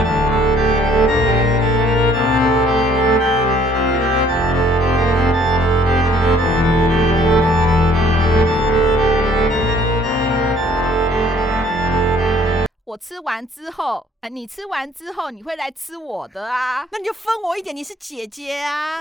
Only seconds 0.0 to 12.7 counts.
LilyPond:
<<
  \new Staff \with { instrumentName = "Pipe organ" } { \time 4/4 \key f \major \tempo 4 = 114 a''8 a'8 g'8 a'8 bes''8 bes'8 a'8 bes'8 | a''8 a'8 g'8 a'8 g''8 g'8 f'8 g'8 | a''8 a'8 g'8 a'8 a''8 a'8 g'8 a'8 | a''8 a'8 g'8 a'8 a''8 a'8 g'8 a'8 |
a''8 a'8 g'8 a'8 bes''8 bes'8 bes''8 bes'8 | a''8 a'8 g'8 a'8 a''8 a'8 g'8 a'8 | }
  \new Staff \with { instrumentName = "Pipe organ" } { \clef bass \time 4/4 \key f \major << { \tuplet 3/2 { d,8 a,8 r8 a8 g8 a8 bes,8 g8 r8 bes8 a8 bes8 } | \tuplet 3/2 { c8 c'8 r8 a8 g8 a8 c8 g8 r8 c'8 bes8 c'8 } | \tuplet 3/2 { f,8 c8 r8 c'8 bes8 c'8 f,8 c8 r8 c'8 bes8 c'8 } | \tuplet 3/2 { e,8 e8 r8 a8 g8 a8 e,8 e8 r8 a8 g8 a8 } |
\tuplet 3/2 { d,8 a,8 r8 a8 g8 a8 bes,8 bes8 r8 c8 bes8 r8 } | \tuplet 3/2 { f,8 c8 r8 a8 g8 a8 f,8 c8 r8 a8 g8 a8 } | } \\ { d,,2 bes,,2 | c,2 c,2 | f,,2 f,,2 | e,,2 e,,2 |
d,,2 bes,,4 c,4 | f,,2 f,,2 | } >> }
>>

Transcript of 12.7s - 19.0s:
我吃完之后，哎，你吃完之后，你会来吃我的啊？那你就分我一点，你是姐姐啊。